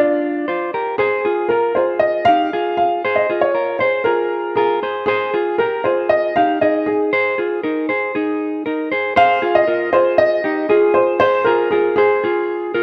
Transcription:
Already playing: clean electric guitar D4 F4, upright piano D5
0.48 clean electric guitar F4 C5
0.74 clean electric guitar G4 A#4
0.98 upright piano G#4, clean electric guitar G#4 C5
1.25 clean electric guitar F4 G#4
1.49 clean electric guitar F4 A#4, upright piano A#4
1.75 clean electric guitar F4 G#4, upright piano C5
1.99 upright piano D#5
2.25 clean electric guitar D#4 G4, upright piano F5
2.53 clean electric guitar F4 G#4
2.77 upright piano F5
3.05 clean electric guitar G#4 C5
3.16 upright piano D#5
3.30 clean electric guitar F4 G#4
3.41 upright piano C#5
3.55 clean electric guitar F4 A#4
3.79 clean electric guitar G#4 C5, upright piano C5
4.04 clean electric guitar F4 G#4, upright piano A#4
4.56 clean electric guitar F4 A#4, upright piano G#4
4.83 clean electric guitar G#4 C5
5.06 upright piano G#4, clean electric guitar G#4 C5
5.34 clean electric guitar F4 G#4
5.58 clean electric guitar G4 A#4, upright piano A#4
5.84 clean electric guitar F4 G#4, upright piano C5
6.09 upright piano D#5
6.36 clean electric guitar D#4 G4, upright piano F5
6.61 clean electric guitar D#4 G#4, upright piano D#5
6.86 upright piano G#4
7.13 clean electric guitar G#4 C5
7.38 clean electric guitar F4 G#4
7.63 clean electric guitar D#4 A#4
7.89 clean electric guitar G#4 C5
8.15 clean electric guitar D#4 G#4
8.66 clean electric guitar D#4 A#4
8.92 clean electric guitar G#4 C5
9.16 clean electric guitar G#4 C5, upright piano F5
9.42 clean electric guitar F4 G#4
9.55 upright piano D#5
9.67 clean electric guitar F4 A#4
9.93 clean electric guitar F4 G#4, upright piano C5
10.18 upright piano D#5
10.44 clean electric guitar D#4 G4
10.69 clean electric guitar F4 G#4, upright piano G#4
10.94 upright piano C5
11.20 clean electric guitar G#4 C5, upright piano C5
11.44 clean electric guitar F4 G#4, upright piano A#4
11.71 clean electric guitar F4 A#4, upright piano G#4
11.96 upright piano G#4, clean electric guitar G#4 C5
12.24 clean electric guitar F4 G#4
12.74 clean electric guitar F4 A#4

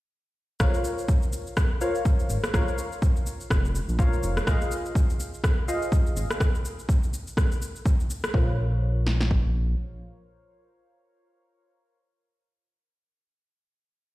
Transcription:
0.60 analog synth bass A#1, synth stab F4 A#4 C5 C#5 F5, kick, cross-stick, shaker
0.74 shaker
0.85 shaker
0.98 shaker
1.08 kick, shaker
1.22 shaker
1.33 shaker
1.47 shaker
1.57 kick, cross-stick, shaker
1.81 synth stab F4 A#4 C5 C#5 F5, shaker
1.95 shaker
2.05 kick, shaker
2.19 shaker
2.30 analog synth bass G#1, shaker
2.44 cross-stick, shaker
2.54 analog synth bass A#1, synth stab F4 A#4 C5 C#5 F5, kick, cross-stick, shaker
2.68 shaker
2.78 shaker
2.92 shaker
3.02 kick, shaker
3.16 shaker
3.26 shaker
3.41 shaker
3.50 analog synth bass F1, kick, cross-stick, shaker
3.65 shaker
3.75 shaker
3.88 analog synth bass A#1, shaker
3.99 synth stab F4 A#4 C5 C#5 F5, kick, shaker
4.13 shaker
4.23 analog synth bass F1, shaker
4.37 cross-stick, shaker
4.47 analog synth bass A#1, synth stab F4 G#4 C5 D#5 F5, kick, cross-stick, shaker
4.61 shaker
4.71 shaker
4.86 shaker
4.95 kick, shaker
5.10 shaker
5.20 shaker
5.34 shaker
5.44 kick, cross-stick, shaker
5.68 synth stab F4 G#4 C5 D#5 F5, shaker
5.82 shaker
5.92 kick, shaker
6.07 shaker
6.16 analog synth bass G#1, shaker
6.31 cross-stick, shaker
6.40 kick, cross-stick, shaker
6.55 shaker
6.65 shaker
6.79 shaker
6.89 kick, shaker
7.03 shaker
7.14 shaker
7.27 shaker
7.37 kick, cross-stick, shaker
7.52 shaker
7.62 shaker
7.76 shaker
7.86 kick, shaker
8.00 shaker
8.10 shaker
8.24 cross-stick, shaker
8.34 analog synth bass A#1, synth stab F4 A#4 C5 C#5 F5, kick
9.07 snare
9.21 snare
9.31 kick

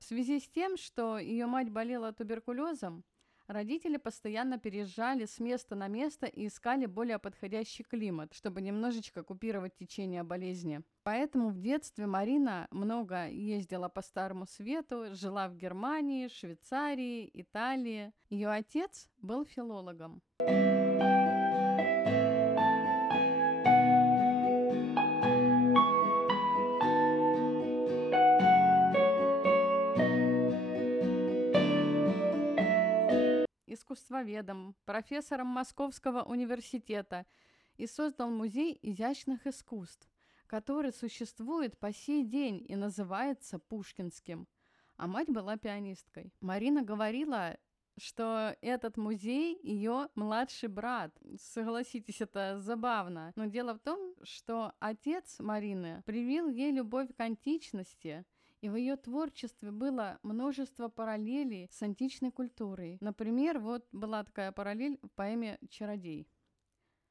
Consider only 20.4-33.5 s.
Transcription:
20.47 steel-string acoustic guitar E3 G3 C4 E4, clean electric guitar E5
20.99 steel-string acoustic guitar E3 G3 C4 E4, clean electric guitar G5
21.26 steel-string acoustic guitar G3 C4 E4
21.52 steel-string acoustic guitar E3 G3 C4 E4
21.79 steel-string acoustic guitar G3 C4 E4, clean electric guitar E5
22.05 steel-string acoustic guitar A2 E3 A3 C4 E4, clean electric guitar E5
22.57 steel-string acoustic guitar E3 A3 C4 E4, clean electric guitar A5
22.84 steel-string acoustic guitar A3 C4 E4
23.10 steel-string acoustic guitar E3 A3 C4 E4, clean electric guitar G#5
23.64 steel-string acoustic guitar B2 D#3 G#3 B3 F#4, clean electric guitar F#5
24.17 steel-string acoustic guitar D#3 G#3 B3 F#4
24.43 steel-string acoustic guitar G#3 B3 F#4
24.69 steel-string acoustic guitar D#3 G#3 B3 F#4
24.97 clean electric guitar G#5
25.21 steel-string acoustic guitar E2 B2 E3 G#3 B3 E4, clean electric guitar G#5
25.75 steel-string acoustic guitar E3 G#3 B3 E4, clean electric guitar C#6
26.01 steel-string acoustic guitar E3 G#3 B3 E4
26.28 steel-string acoustic guitar E3 G#3 B3 E4, clean electric guitar B5
26.55 steel-string acoustic guitar E3 G#3 B3 E4
26.81 steel-string acoustic guitar D#3 B3 D#4 F#4, clean electric guitar A5
27.34 steel-string acoustic guitar D#3 B3 D#4 F#4
27.60 steel-string acoustic guitar B3 D#4 F#4
27.86 steel-string acoustic guitar D#3 B3 D#4 F#4
28.13 clean electric guitar F#5
28.39 steel-string acoustic guitar F#2 C#3 F#3 A3 C#4 F#4, clean electric guitar F#5
28.91 steel-string acoustic guitar F#3 A3 C#4 F#4, clean electric guitar C#5
29.17 steel-string acoustic guitar F#3 A3 C#4 F#4
29.44 steel-string acoustic guitar F#3 A3 C#4 F#4, clean electric guitar C#5
29.95 steel-string acoustic guitar B2 F#3 B3 D#4 F#4
29.99 clean electric guitar D#5
30.48 steel-string acoustic guitar F#3 B3 D#4 F#4
30.75 steel-string acoustic guitar B3 D#4 F#4
31.01 steel-string acoustic guitar F#3 B3 D#4 F#4
31.28 steel-string acoustic guitar B3 D#4 F#4
31.54 steel-string acoustic guitar D3 F#3 A3 D4 E4, clean electric guitar D5
32.06 steel-string acoustic guitar F#3 A3 D4 E4
32.32 steel-string acoustic guitar A3 D4 E4
32.58 steel-string acoustic guitar F#3 A3 D4 E4, clean electric guitar E5
33.09 steel-string acoustic guitar B3 D#4 F#4 C#5, clean electric guitar D#5

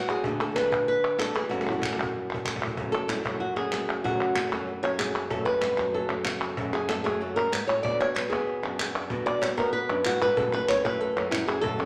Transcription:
Already playing: nylon-string guitar A2 F#4
0.09 nylon-string guitar G3 C#4 E4 G#4, clap
0.24 nylon-string guitar D3 A3 D4 F#4, cajon bass
0.40 nylon-string guitar A4, clap
0.47 nylon-string guitar D3 A3 D4 F#4
0.51 nylon-string guitar D3 A3 D4 F#4
0.56 nylon-string guitar D3 A3 D4 F#4 B4, cajon slap, clap
0.71 nylon-string guitar A3 D4 F#4, cajon bass, clap
0.88 nylon-string guitar B4, muted nylon-string guitar stroke
1.04 clap
1.19 nylon-string guitar D3 A3 D4 F#4 A4, cajon slap, clap
1.35 nylon-string guitar E3 A3 D4 F#4 G#4, clap
1.49 nylon-string guitar F#2 C#3 E3 A3 C#4 F#4, cajon slap
1.61 cajon slap
1.67 nylon-string guitar A3 E4, clap
1.72 nylon-string guitar C#3 E3 A3 C#4 F#4, cajon slap
1.78 nylon-string guitar C#3 E3 A3 C#4 F#4, cajon bass
1.83 nylon-string guitar F#2 C#3 E3 A3 C#4 F#4, clap
1.93 cajon slap
1.98 nylon-string guitar E3 A3 C#4 F#4, clap
2.03 cajon bass
2.13 muted nylon-string guitar stroke
2.30 cajon bass, clap
2.45 nylon-string guitar E3 A3 C#4 F#4, cajon bass, clap
2.56 cajon bass
2.61 nylon-string guitar E3 A3 C#4 F#4, clap
2.67 cajon bass
2.77 nylon-string guitar F#2 C#3 F#3 A3 C#4 F#4, cajon bass
2.92 nylon-string guitar A4, clap
3.08 nylon-string guitar C#3 F#3 A3 C#4 E4 F#4, cajon slap, clap
3.16 nylon-string guitar C#3 F#3 A3 C#4 F#4
3.20 nylon-string guitar C#3 F#3 A3 C#4 F#4
3.24 nylon-string guitar F#2 C#3 F#3 A3 C#4 F#4, cajon bass, clap
3.40 nylon-string guitar F#4, muted nylon-string guitar stroke
3.56 nylon-string guitar C#3 F#3 A3 C#4 F#4 G#4, clap
3.72 nylon-string guitar F#3 A3 C#4 F#4, cajon slap, clap
3.89 clap
4.04 nylon-string guitar F#2 C#3 F#3 A3 C#4 F#4, cajon bass
4.21 cajon slap, clap
4.36 nylon-string guitar C#3 F#3 A3 C#4 F#4, cajon slap, clap
4.43 nylon-string guitar C#3 F#3 A3 C#4 F#4
4.47 nylon-string guitar C#3 F#3 A3 C#4 F#4
4.52 nylon-string guitar F#2 C#3 F#3 A3 C#4 F#4, cajon bass, cajon slap, clap
4.68 muted nylon-string guitar stroke
4.83 nylon-string guitar F#2 F#3 A3 C#4 F#4 C#5, clap
4.98 nylon-string guitar F#3 A3 C#4 F#4 G#4, cajon slap, clap
5.15 clap
5.30 nylon-string guitar F#2 C#3 F#3 A3 C#4 F#4 A4, cajon bass
5.45 nylon-string guitar F#3 F#4 B4, cajon slap, clap
5.61 muted nylon-string guitar stroke, cajon slap, clap
5.77 nylon-string guitar F#3 A3 C#4 F#4, cajon bass, cajon slap, clap
5.93 nylon-string guitar F#2 C#3 F#3 A3 C#4 F#4 A4
6.08 nylon-string guitar C#3 F#3 A3 C#4 F#4, clap
6.25 muted nylon-string guitar stroke, cajon slap, clap
6.41 nylon-string guitar F#3 A3 C#4 F#4, clap
6.57 nylon-string guitar F#2 C#3 F#3 A3 C#4 F#4, cajon bass
6.73 nylon-string guitar F#3 A3 C#4 F#4 G#4, cajon slap, clap
6.89 nylon-string guitar A4, muted nylon-string guitar stroke, cajon slap, clap
7.04 nylon-string guitar F#3 A3 C#4 F#4 G#4, cajon bass, cajon slap, clap
7.20 nylon-string guitar F#2 C#3 F#3 A3 C#4 F#4 A4
7.36 nylon-string guitar F#2 F#3 A3 C#4 F#4 A#4
7.52 nylon-string guitar G#2 B4, muted nylon-string guitar stroke, cajon slap, clap
7.67 nylon-string guitar A2 F#3 A3 C#4 F#4 C#5
7.83 nylon-string guitar B2 D3 B3 D4 F#4 D5, cajon bass
8.00 nylon-string guitar C#5, cajon slap
8.14 nylon-string guitar D3 B3 D4 F#4 B4, cajon slap, clap
8.30 nylon-string guitar B3 D4 F#4 G#4, cajon bass, cajon slap, clap
8.47 muted nylon-string guitar stroke
8.63 nylon-string guitar F#2 B3 D4 F#4, clap
8.79 nylon-string guitar B3 D4 F#4, cajon slap, clap
8.95 clap
9.10 nylon-string guitar B2 D3 B3 D4 F#4, cajon bass
9.26 nylon-string guitar D5, cajon slap, clap
9.41 nylon-string guitar D3 B3 D4 F#4 C#5, cajon slap, clap
9.57 nylon-string guitar B3 D4 F#4 A#4, cajon bass, cajon slap
9.73 nylon-string guitar B4, muted nylon-string guitar stroke
9.89 nylon-string guitar F#2 B3 D4 F#4, clap
10.05 nylon-string guitar A2 B3 D4 F#4, cajon slap, clap
10.21 nylon-string guitar G#2 B4, cajon slap, clap
10.36 nylon-string guitar F#2 C#3 E3 A3 C#4 F#4 A4, cajon bass
10.53 nylon-string guitar E3 A3 C#4 F#4 B4, cajon slap
10.68 nylon-string guitar E3 A3 C#4 F#4 C#5, cajon slap, clap
10.85 nylon-string guitar E3 A3 C#4 F#4 B4, cajon bass, clap
11.00 nylon-string guitar A4, muted nylon-string guitar stroke
11.16 nylon-string guitar F#2 E3 A3 C#4 F#4, clap
11.31 nylon-string guitar E4, cajon slap, clap
11.47 nylon-string guitar E3 A3 C#4 F#4 G#4, clap
11.61 nylon-string guitar F#2 C#3 E3 A3 C#4 F#4 A4, cajon bass
11.78 nylon-string guitar E3 A3 C#4 F#4, cajon slap, clap

